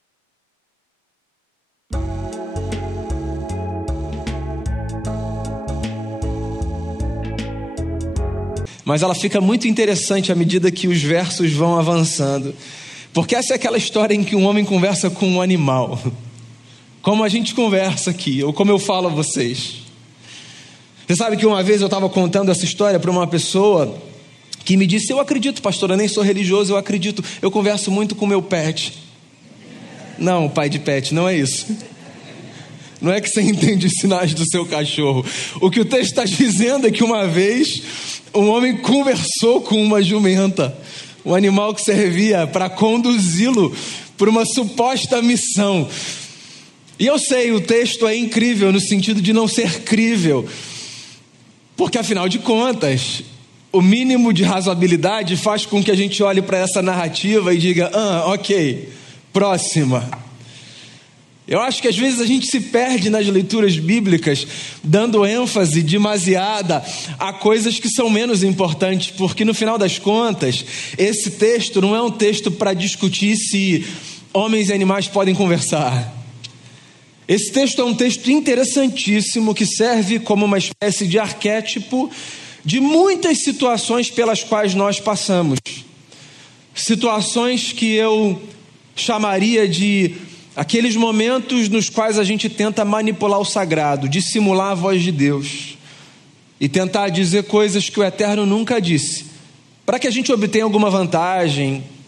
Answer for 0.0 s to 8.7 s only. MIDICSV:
0, 0, Header, 1, 6, 480
1, 0, Start_track
1, 0, Key_signature, 3, "major"
1, 0, Tempo, 779626
1, 1188, Time_signature, 4, 2, 24, 8
1, 5329, End_track
2, 0, Start_track
2, 0, Title_t, "Tonewheel organ"
2, 0, Program_c, 0, 16
2, 1172, Note_on_c, 0, 57, 60
2, 1186, Note_on_c, 0, 66, 57
2, 1195, Note_on_c, 0, 80, 56
2, 1205, Note_on_c, 0, 76, 64
2, 2835, Note_off_c, 0, 57, 0
2, 2843, Note_off_c, 0, 66, 0
2, 2847, Note_off_c, 0, 80, 0
2, 2852, Note_off_c, 0, 76, 0
2, 2856, Note_on_c, 0, 57, 67
2, 2867, Note_on_c, 0, 64, 58
2, 2875, Note_on_c, 0, 80, 55
2, 2886, Note_on_c, 0, 73, 66
2, 4523, Note_off_c, 0, 64, 0
2, 4527, Note_off_c, 0, 80, 0
2, 4532, Note_off_c, 0, 73, 0
2, 4551, Note_on_c, 0, 80, 56
2, 4552, Note_on_c, 0, 71, 45
2, 4777, Note_off_c, 0, 80, 0
2, 4778, Note_off_c, 0, 71, 0
2, 4788, Note_on_c, 0, 76, 63
2, 4793, Note_on_c, 0, 68, 55
2, 4925, Note_off_c, 0, 76, 0
2, 4928, Note_off_c, 0, 68, 0
2, 4931, Note_on_c, 0, 64, 47
2, 4931, Note_on_c, 0, 73, 55
2, 4997, Note_off_c, 0, 57, 0
2, 5004, Note_on_c, 0, 57, 65
2, 5014, Note_on_c, 0, 66, 61
2, 5026, Note_on_c, 0, 68, 63
2, 5037, Note_on_c, 0, 76, 72
2, 5159, Note_off_c, 0, 64, 0
2, 5159, Note_off_c, 0, 73, 0
2, 5329, Note_off_c, 0, 57, 0
2, 5329, Note_off_c, 0, 66, 0
2, 5329, Note_off_c, 0, 68, 0
2, 5329, Note_off_c, 0, 76, 0
2, 5329, End_track
3, 0, Start_track
3, 0, Title_t, "Kalimba"
3, 0, Program_c, 1, 108
3, 1192, Note_on_c, 1, 73, 77
3, 1199, Note_on_c, 1, 64, 60
3, 1327, Note_off_c, 1, 73, 0
3, 1331, Note_off_c, 1, 64, 0
3, 1581, Note_on_c, 1, 69, 65
3, 1585, Note_on_c, 1, 61, 50
3, 1805, Note_off_c, 1, 69, 0
3, 1807, Note_off_c, 1, 61, 0
3, 1916, Note_on_c, 1, 73, 63
3, 1918, Note_on_c, 1, 64, 48
3, 2049, Note_off_c, 1, 73, 0
3, 2050, Note_off_c, 1, 64, 0
3, 2393, Note_on_c, 1, 73, 70
3, 2399, Note_on_c, 1, 64, 54
3, 2752, Note_off_c, 1, 73, 0
3, 2755, Note_off_c, 1, 64, 0
3, 3119, Note_on_c, 1, 76, 76
3, 3120, Note_on_c, 1, 68, 56
3, 3342, Note_off_c, 1, 68, 0
3, 3342, Note_off_c, 1, 76, 0
3, 3504, Note_on_c, 1, 73, 60
3, 3506, Note_on_c, 1, 64, 47
3, 3589, Note_off_c, 1, 73, 0
3, 3591, Note_off_c, 1, 64, 0
3, 3836, Note_on_c, 1, 69, 69
3, 3841, Note_on_c, 1, 61, 56
3, 4287, Note_off_c, 1, 69, 0
3, 4290, Note_off_c, 1, 61, 0
3, 5329, End_track
4, 0, Start_track
4, 0, Title_t, "Clean electric guitar"
4, 0, Program_c, 2, 27
4, 1189, Note_on_c, 2, 54, 65
4, 1425, Note_on_c, 2, 57, 49
4, 1666, Note_on_c, 2, 68, 58
4, 1907, Note_on_c, 2, 64, 50
4, 2146, Note_off_c, 2, 68, 0
4, 2148, Note_on_c, 2, 68, 57
4, 2385, Note_off_c, 2, 64, 0
4, 2388, Note_on_c, 2, 64, 51
4, 2626, Note_off_c, 2, 57, 0
4, 2629, Note_on_c, 2, 57, 48
4, 2865, Note_off_c, 2, 54, 0
4, 2867, Note_off_c, 2, 57, 0
4, 2867, Note_on_c, 2, 57, 69
4, 3109, Note_off_c, 2, 57, 0
4, 3111, Note_on_c, 2, 57, 69
4, 3130, Note_off_c, 2, 68, 0
4, 3353, Note_on_c, 2, 61, 47
4, 3835, Note_off_c, 2, 64, 0
4, 3837, Note_on_c, 2, 64, 51
4, 4306, Note_off_c, 2, 64, 0
4, 4308, Note_on_c, 2, 62, 54
4, 4449, Note_off_c, 2, 62, 0
4, 4449, Note_on_c, 2, 64, 43
4, 4544, Note_off_c, 2, 61, 0
4, 4547, Note_on_c, 2, 61, 55
4, 4778, Note_off_c, 2, 64, 0
4, 4785, Note_on_c, 2, 64, 52
4, 5021, Note_on_c, 2, 54, 70
4, 5025, Note_off_c, 2, 64, 0
4, 5027, Note_on_c, 2, 68, 61
4, 5046, Note_off_c, 2, 57, 0
4, 5265, Note_on_c, 2, 57, 53
4, 5329, Note_off_c, 2, 54, 0
4, 5329, Note_off_c, 2, 57, 0
4, 5329, Note_off_c, 2, 61, 0
4, 5329, Note_off_c, 2, 68, 0
4, 5329, End_track
5, 0, Start_track
5, 0, Title_t, "Picked electric bass"
5, 0, Program_c, 3, 34
5, 1186, Note_on_c, 3, 30, 89
5, 1379, Note_off_c, 3, 30, 0
5, 1574, Note_on_c, 3, 30, 74
5, 1842, Note_off_c, 3, 30, 0
5, 1907, Note_on_c, 3, 37, 74
5, 2100, Note_off_c, 3, 37, 0
5, 2153, Note_on_c, 3, 42, 73
5, 2343, Note_off_c, 3, 42, 0
5, 2391, Note_on_c, 3, 38, 72
5, 2582, Note_off_c, 3, 38, 0
5, 2627, Note_on_c, 3, 37, 77
5, 2820, Note_off_c, 3, 37, 0
5, 2870, Note_on_c, 3, 33, 78
5, 3061, Note_off_c, 3, 33, 0
5, 3103, Note_on_c, 3, 33, 86
5, 3412, Note_off_c, 3, 33, 0
5, 3492, Note_on_c, 3, 37, 66
5, 3569, Note_off_c, 3, 37, 0
5, 3585, Note_on_c, 3, 45, 88
5, 3778, Note_off_c, 3, 45, 0
5, 3831, Note_on_c, 3, 33, 78
5, 4022, Note_off_c, 3, 33, 0
5, 4070, Note_on_c, 3, 40, 79
5, 4261, Note_off_c, 3, 40, 0
5, 4312, Note_on_c, 3, 33, 82
5, 4694, Note_off_c, 3, 33, 0
5, 4791, Note_on_c, 3, 28, 77
5, 4982, Note_off_c, 3, 28, 0
5, 5026, Note_on_c, 3, 30, 90
5, 5219, Note_off_c, 3, 30, 0
5, 5270, Note_on_c, 3, 30, 78
5, 5329, Note_off_c, 3, 30, 0
5, 5329, End_track
6, 0, Start_track
6, 0, Title_t, "Drums"
6, 1187, Note_on_c, 9, 36, 90
6, 1187, Note_on_c, 9, 42, 72
6, 1249, Note_off_c, 9, 36, 0
6, 1249, Note_off_c, 9, 42, 0
6, 1432, Note_on_c, 9, 42, 69
6, 1494, Note_off_c, 9, 42, 0
6, 1577, Note_on_c, 9, 42, 40
6, 1639, Note_off_c, 9, 42, 0
6, 1673, Note_on_c, 9, 42, 90
6, 1676, Note_on_c, 9, 38, 81
6, 1735, Note_off_c, 9, 42, 0
6, 1738, Note_off_c, 9, 38, 0
6, 1908, Note_on_c, 9, 36, 70
6, 1909, Note_on_c, 9, 42, 57
6, 1970, Note_off_c, 9, 36, 0
6, 1970, Note_off_c, 9, 42, 0
6, 2151, Note_on_c, 9, 42, 61
6, 2213, Note_off_c, 9, 42, 0
6, 2389, Note_on_c, 9, 42, 60
6, 2390, Note_on_c, 9, 36, 76
6, 2451, Note_off_c, 9, 42, 0
6, 2452, Note_off_c, 9, 36, 0
6, 2541, Note_on_c, 9, 38, 29
6, 2602, Note_off_c, 9, 38, 0
6, 2628, Note_on_c, 9, 38, 94
6, 2634, Note_on_c, 9, 42, 82
6, 2689, Note_off_c, 9, 38, 0
6, 2696, Note_off_c, 9, 42, 0
6, 2868, Note_on_c, 9, 42, 54
6, 2870, Note_on_c, 9, 36, 87
6, 2929, Note_off_c, 9, 42, 0
6, 2931, Note_off_c, 9, 36, 0
6, 3012, Note_on_c, 9, 42, 44
6, 3074, Note_off_c, 9, 42, 0
6, 3108, Note_on_c, 9, 42, 75
6, 3170, Note_off_c, 9, 42, 0
6, 3354, Note_on_c, 9, 42, 65
6, 3416, Note_off_c, 9, 42, 0
6, 3499, Note_on_c, 9, 42, 45
6, 3560, Note_off_c, 9, 42, 0
6, 3591, Note_on_c, 9, 42, 88
6, 3594, Note_on_c, 9, 38, 87
6, 3653, Note_off_c, 9, 42, 0
6, 3656, Note_off_c, 9, 38, 0
6, 3829, Note_on_c, 9, 36, 71
6, 3830, Note_on_c, 9, 42, 58
6, 3891, Note_off_c, 9, 36, 0
6, 3891, Note_off_c, 9, 42, 0
6, 4070, Note_on_c, 9, 36, 66
6, 4075, Note_on_c, 9, 42, 64
6, 4132, Note_off_c, 9, 36, 0
6, 4137, Note_off_c, 9, 42, 0
6, 4310, Note_on_c, 9, 36, 84
6, 4311, Note_on_c, 9, 42, 64
6, 4372, Note_off_c, 9, 36, 0
6, 4372, Note_off_c, 9, 42, 0
6, 4462, Note_on_c, 9, 38, 28
6, 4524, Note_off_c, 9, 38, 0
6, 4547, Note_on_c, 9, 38, 94
6, 4553, Note_on_c, 9, 42, 77
6, 4609, Note_off_c, 9, 38, 0
6, 4615, Note_off_c, 9, 42, 0
6, 4786, Note_on_c, 9, 42, 58
6, 4848, Note_off_c, 9, 42, 0
6, 4930, Note_on_c, 9, 42, 48
6, 4991, Note_off_c, 9, 42, 0
6, 5026, Note_on_c, 9, 36, 96
6, 5026, Note_on_c, 9, 42, 79
6, 5088, Note_off_c, 9, 36, 0
6, 5088, Note_off_c, 9, 42, 0
6, 5274, Note_on_c, 9, 42, 73
6, 5329, Note_off_c, 9, 42, 0
6, 5329, End_track
0, 0, End_of_file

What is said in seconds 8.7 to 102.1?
mas ela fica muito interessante à medida que os versos vão avançando. Porque essa é aquela história em que um homem conversa com um animal. Como a gente conversa aqui, ou como eu falo a vocês. Você sabe que uma vez eu estava contando essa história para uma pessoa que me disse: Eu acredito, pastor, eu nem sou religioso, eu acredito, eu converso muito com meu pet. Não, pai de pet, não é isso. Não é que você entende os sinais do seu cachorro. O que o texto está dizendo é que uma vez um homem conversou com uma jumenta, um animal que servia para conduzi-lo por uma suposta missão. E eu sei, o texto é incrível no sentido de não ser crível, porque afinal de contas, o mínimo de razoabilidade faz com que a gente olhe para essa narrativa e diga: ah, ok próxima. Eu acho que às vezes a gente se perde nas leituras bíblicas, dando ênfase demasiada a coisas que são menos importantes, porque no final das contas, esse texto não é um texto para discutir se homens e animais podem conversar. Esse texto é um texto interessantíssimo que serve como uma espécie de arquétipo de muitas situações pelas quais nós passamos. situações que eu chamaria de aqueles momentos nos quais a gente tenta manipular o sagrado, dissimular a voz de Deus e tentar dizer coisas que o Eterno nunca disse, para que a gente obtenha alguma vantagem,